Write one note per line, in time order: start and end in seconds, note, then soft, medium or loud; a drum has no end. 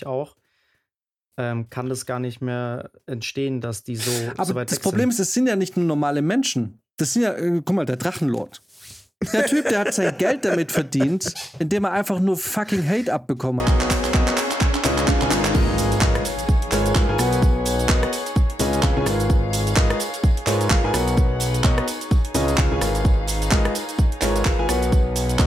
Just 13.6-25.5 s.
13.60 14.12 B1 loud
13.60 14.12 B3 loud
13.60 19.29 D#4 medium
13.60 14.12 F#4 medium
13.60 25.46 G#4 medium
13.60 14.12 A#4 medium
13.60 14.12 B4 medium
13.60 14.12 C#5 medium
13.60 25.46 C#5 medium
13.60 14.12 D#5 loud
13.60 17.19 F5 medium
13.60 riser medium
13.67 kick loud
13.67 clap medium
13.67 shaker soft
13.81 clap medium
13.81 closed hi-hat soft
13.91 kick medium
13.91 clap loud
13.91 open hi-hat loud
13.91 shaker medium
14.04 clap medium
14.04 open hi-hat medium
14.04 shaker soft
14.14 14.31 B1 loud
14.14 14.33 B3 loud
14.14 14.33 F#4 medium
14.14 14.33 A#4 medium
14.14 14.33 B4 medium
14.14 14.33 C#5 medium
14.14 14.33 D#5 loud
14.14 kick loud
14.14 clap medium
14.14 shaker soft
14.28 clap medium
14.28 closed hi-hat medium
14.38 clap loud
14.38 open hi-hat loud
14.38 shaker medium
14.51 clap medium
14.51 closed hi-hat medium
14.51 shaker soft
14.61 kick loud
14.61 clap loud
14.61 shaker soft
14.75 clap medium
14.75 closed hi-hat medium
14.84 15.06 C#2 loud
14.84 15.04 C#3 medium
14.84 15.04 F4 medium
14.84 15.04 G#4 medium
14.84 15.04 B4 medium
14.84 15.04 C#5 medium
14.84 15.04 D#5 loud
14.84 clap loud
14.84 open hi-hat loud
14.84 shaker medium
14.98 clap loud
14.98 closed hi-hat medium
14.98 shaker soft
15.08 15.20 C#3 medium
15.08 15.20 F4 medium
15.08 15.20 G#4 medium
15.08 15.20 B4 medium
15.08 15.20 C#5 medium
15.08 15.20 F5 loud
15.08 kick loud
15.08 clap loud
15.08 shaker soft
15.21 15.29 C#2 loud
15.21 15.29 C#3 loud
15.21 15.29 F4 medium
15.21 15.29 G#4 medium
15.21 15.29 B4 medium
15.21 15.29 C#5 medium
15.21 15.29 G#5 loud
15.21 clap medium
15.21 closed hi-hat soft
15.31 15.53 G#1 loud
15.31 15.53 G#3 medium
15.31 15.53 F4 medium
15.31 15.53 G#4 medium
15.31 15.53 A#4 medium
15.31 15.53 B4 medium
15.31 15.78 F5 medium
15.31 clap loud
15.31 open hi-hat loud
15.31 shaker medium
15.45 clap loud
15.45 closed hi-hat medium
15.45 shaker soft
15.54 16.00 G#1 loud
15.54 15.98 G#3 loud
15.54 15.98 F4 medium
15.54 15.98 G#4 medium
15.54 15.98 A#4 medium
15.54 15.98 B4 medium
15.54 15.98 D#5 loud
15.54 kick loud
15.54 crash loud
15.54 tambourine soft
15.54 impact medium
15.54 shaker soft
15.78 open hi-hat loud
15.78 tambourine medium
15.78 shaker medium
15.92 closed hi-hat medium
15.92 tambourine soft
15.92 shaker soft
16.01 16.19 G#1 loud
16.01 16.21 G#3 medium
16.01 16.21 F4 medium
16.01 16.21 G#4 medium
16.01 16.21 A#4 medium
16.01 16.21 B4 medium
16.01 16.21 D#5 loud
16.01 kick loud
16.01 clap loud
16.01 shaker soft
16.15 cross-stick medium
16.15 closed hi-hat medium
16.25 open hi-hat medium
16.25 tambourine medium
16.25 shaker medium
16.39 closed hi-hat medium
16.39 tambourine medium
16.39 shaker soft
16.49 kick loud
16.49 tambourine soft
16.49 shaker soft
16.62 closed hi-hat medium
16.72 16.94 G#1 loud
16.72 16.91 G#3 medium
16.72 16.91 F4 medium
16.72 16.91 G#4 medium
16.72 16.91 A#4 medium
16.72 16.91 B4 medium
16.72 16.91 C#5 loud
16.72 clap medium
16.72 open hi-hat loud
16.72 tambourine medium
16.72 shaker medium
16.86 closed hi-hat medium
16.86 tambourine medium
16.86 shaker soft
16.95 17.06 G#2 loud
16.95 17.07 F4 medium
16.95 17.07 G#4 medium
16.95 17.07 A#4 medium
16.95 17.07 B4 medium
16.95 17.07 F5 loud
16.95 kick loud
16.95 clap loud
16.95 tambourine soft
16.95 shaker soft
17.09 17.17 G#1 loud
17.09 17.17 F4 loud
17.09 17.17 G#4 medium
17.09 17.17 A#4 medium
17.09 17.17 B4 medium
17.09 17.17 G#5 loud
17.18 17.87 B1 loud
17.18 17.87 B3 medium
17.18 17.87 F#4 medium
17.18 17.87 A#4 medium
17.18 17.87 B4 medium
17.18 17.87 C#5 medium
17.18 17.87 F#5 medium
17.18 cross-stick medium
17.18 open hi-hat medium
17.18 tambourine medium
17.18 shaker medium
17.33 closed hi-hat medium
17.33 tambourine medium
17.33 shaker soft
17.42 kick loud
17.42 shaker soft
17.65 open hi-hat loud
17.65 tambourine loud
17.65 shaker medium
17.73 18.36 F#5 medium
17.79 closed hi-hat medium
17.79 tambourine medium
17.79 shaker soft
17.89 18.08 B3 medium
17.89 18.08 F#4 medium
17.89 18.08 A#4 medium
17.89 18.08 B4 medium
17.89 18.08 C#5 medium
17.89 18.08 D#5 loud
17.89 kick loud
17.89 clap loud
17.89 shaker soft
18.03 cross-stick medium
18.03 closed hi-hat medium
18.13 open hi-hat medium
18.13 tambourine medium
18.13 shaker medium
18.26 closed hi-hat medium
18.26 tambourine medium
18.26 shaker soft
18.35 kick loud
18.35 tambourine soft
18.35 shaker soft
18.50 closed hi-hat medium
18.59 18.81 C#2 loud
18.59 18.78 C#3 medium
18.59 18.78 F4 medium
18.59 18.78 G#4 medium
18.59 18.78 B4 medium
18.59 18.78 C#5 medium
18.59 18.78 D#5 loud
18.59 open hi-hat loud
18.59 tambourine loud
18.59 shaker medium
18.73 closed hi-hat medium
18.73 tambourine soft
18.73 shaker soft
18.79 18.94 C#2 loud
18.79 18.95 C#3 medium
18.79 18.95 F4 medium
18.79 18.94 G#4 medium
18.79 18.94 B4 medium
18.79 18.94 C#5 medium
18.79 20.94 F5 medium
18.79 18.94 F5 loud
18.79 kick loud
18.79 clap loud
18.83 shaker soft
18.97 19.04 C#2 loud
18.97 19.04 C#3 loud
18.97 19.04 F4 medium
18.97 19.04 G#4 medium
18.97 19.04 B4 medium
18.97 19.04 C#5 medium
18.97 19.04 G#5 loud
19.06 19.75 G#1 loud
19.06 19.74 G#3 medium
19.06 19.74 F4 medium
19.06 19.74 G#4 medium
19.06 19.74 A#4 medium
19.06 19.74 B4 medium
19.06 19.74 F5 medium
19.06 cross-stick medium
19.06 open hi-hat medium
19.06 tambourine loud
19.06 shaker medium
19.20 closed hi-hat medium
19.20 tambourine medium
19.20 shaker soft
19.30 25.46 D#4 medium
19.30 kick loud
19.30 tambourine soft
19.30 shaker soft
19.53 open hi-hat loud
19.53 tambourine loud
19.53 shaker medium
19.67 closed hi-hat medium
19.67 tambourine medium
19.67 shaker soft
19.76 19.94 G#1 loud
19.76 19.96 G#3 medium
19.76 19.96 F4 medium
19.76 19.96 G#4 medium
19.76 19.96 A#4 medium
19.76 19.96 B4 medium
19.76 19.96 D#5 loud
19.76 kick loud
19.76 clap loud
19.76 shaker soft
19.90 cross-stick medium
19.90 closed hi-hat medium
20.00 open hi-hat medium
20.00 tambourine medium
20.00 shaker medium
20.13 closed hi-hat medium
20.13 tambourine medium
20.13 shaker soft
20.24 kick loud
20.24 tambourine soft
20.24 shaker soft
20.37 closed hi-hat medium
20.47 20.68 G#2 loud
20.47 20.66 G#3 medium
20.47 20.66 F4 medium
20.47 20.66 G#4 medium
20.47 20.66 A#4 medium
20.47 20.66 B4 medium
20.47 20.66 C#5 loud
20.47 clap medium
20.47 open hi-hat loud
20.47 tambourine medium
20.47 shaker medium
20.61 closed hi-hat medium
20.61 tambourine soft
20.61 shaker soft
20.70 20.81 G#1 loud
20.70 20.82 F4 medium
20.70 20.82 G#4 medium
20.70 20.82 A#4 medium
20.70 20.82 B4 medium
20.70 20.82 F5 loud
20.70 kick loud
20.70 clap loud
20.70 shaker soft
20.84 20.92 G#2 loud
20.84 20.92 F4 loud
20.84 20.92 G#4 medium
20.84 20.92 A#4 medium
20.84 20.92 B4 medium
20.84 20.92 G#5 loud
20.94 21.62 B1 loud
20.94 21.62 B3 medium
20.94 21.62 F#4 medium
20.94 21.62 A#4 medium
20.94 21.62 B4 medium
20.94 21.62 C#5 medium
20.94 21.62 F#5 medium
20.94 cross-stick medium
20.94 open hi-hat loud
20.94 tambourine loud
20.94 shaker medium
21.08 closed hi-hat medium
21.08 tambourine medium
21.08 shaker soft
21.17 kick loud
21.17 tambourine soft
21.17 shaker soft
21.22 22.11 F#5 medium
21.40 open hi-hat loud
21.40 tambourine loud
21.40 shaker medium
21.54 closed hi-hat medium
21.54 tambourine medium
21.54 shaker soft
21.64 21.81 B1 loud
21.64 21.83 B3 medium
21.64 21.83 F#4 medium
21.64 21.83 A#4 medium
21.64 21.83 B4 medium
21.64 21.83 C#5 medium
21.64 21.83 D#5 loud
21.64 kick loud
21.64 clap loud
21.64 shaker soft
21.78 cross-stick medium
21.78 closed hi-hat soft
21.88 open hi-hat loud
21.88 tambourine loud
21.88 shaker medium
22.01 closed hi-hat medium
22.01 tambourine medium
22.01 shaker soft
22.11 kick loud
22.11 tambourine soft
22.11 shaker soft
22.25 closed hi-hat soft
22.30 24.69 F5 medium
22.34 22.56 C#2 medium
22.34 22.53 C#3 medium
22.34 22.53 F4 medium
22.34 22.53 G#4 medium
22.34 22.53 B4 medium
22.34 22.54 C#5 medium
22.34 22.53 D#5 loud
22.34 open hi-hat loud
22.34 tambourine medium
22.34 shaker medium
22.48 closed hi-hat medium
22.48 tambourine medium
22.48 shaker soft
22.58 22.69 C#2 loud
22.58 22.70 C#3 medium
22.58 22.70 F4 medium
22.58 22.70 G#4 medium
22.58 22.70 B4 medium
22.58 22.70 C#5 medium
22.58 22.70 F5 loud
22.58 kick loud
22.58 clap loud
22.58 shaker soft
22.71 22.80 C#2 medium
22.71 22.79 C#3 loud
22.71 22.79 F4 medium
22.71 22.79 G#4 medium
22.71 22.79 B4 medium
22.71 22.79 C#5 medium
22.71 22.79 G#5 loud
22.81 23.50 G#1 loud
22.81 23.49 G#3 medium
22.81 23.49 F4 medium
22.81 23.49 G#4 medium
22.81 23.49 A#4 medium
22.81 23.49 B4 medium
22.81 23.49 F5 medium
22.81 cross-stick medium
22.81 open hi-hat loud
22.81 tambourine medium
22.81 shaker medium
22.95 closed hi-hat medium
22.95 tambourine medium
22.95 shaker soft
23.05 kick loud
23.05 tambourine soft
23.05 shaker soft
23.27 open hi-hat loud
23.27 tambourine loud
23.27 shaker medium
23.42 closed hi-hat medium
23.42 tambourine medium
23.42 shaker soft
23.51 23.71 G#3 medium
23.51 23.71 F4 medium
23.51 23.71 G#4 medium
23.51 23.71 A#4 medium
23.51 23.71 B4 medium
23.51 23.71 D#5 loud
23.51 kick loud
23.51 clap loud
23.51 tambourine soft
23.51 shaker soft
23.65 cross-stick medium
23.65 closed hi-hat medium
23.75 open hi-hat medium
23.75 tambourine medium
23.75 shaker medium
23.88 closed hi-hat medium
23.88 tambourine medium
23.88 shaker soft
23.98 kick loud
23.98 tambourine soft
23.98 shaker soft
24.12 closed hi-hat medium
24.21 24.44 G#1 loud
24.21 24.41 G#3 medium
24.21 24.41 F4 medium
24.21 24.41 G#4 medium
24.21 24.41 A#4 medium
24.21 24.41 B4 medium
24.21 24.41 C#5 loud
24.21 clap medium
24.21 open hi-hat loud
24.21 tambourine loud
24.21 shaker medium
24.36 closed hi-hat medium
24.36 tambourine soft
24.36 shaker soft
24.45 24.56 G#1 loud
24.45 24.57 F4 medium
24.45 24.57 G#4 medium
24.45 24.57 A#4 medium
24.45 24.57 B4 medium
24.45 24.57 F5 loud
24.45 kick loud
24.45 clap loud
24.45 tambourine soft
24.45 shaker soft
24.59 24.67 G#1 medium
24.59 24.67 F4 loud
24.59 24.66 G#4 medium
24.59 24.66 A#4 medium
24.59 24.66 B4 medium
24.59 24.66 G#5 loud
24.69 25.37 B1 loud
24.69 25.37 B3 medium
24.69 25.37 F#4 medium
24.69 25.37 A#4 medium
24.69 25.37 B4 medium
24.69 25.37 C#5 medium
24.69 25.37 F#5 medium
24.69 cross-stick medium
24.69 open hi-hat medium
24.69 tambourine medium
24.69 shaker medium
24.82 closed hi-hat medium
24.82 tambourine medium
24.82 shaker soft
24.92 kick loud
24.92 tambourine soft
24.92 shaker soft
25.16 open hi-hat loud
25.16 tambourine medium
25.16 shaker medium
25.23 25.46 F#5 medium
25.29 closed hi-hat medium
25.29 tambourine medium
25.29 shaker soft
25.39 25.46 B3 loud
25.39 25.46 F#4 medium
25.39 25.46 A#4 medium
25.39 25.46 B4 medium
25.39 25.46 C#5 medium
25.39 25.46 D#5 loud
25.39 kick loud
25.39 clap loud
25.39 shaker soft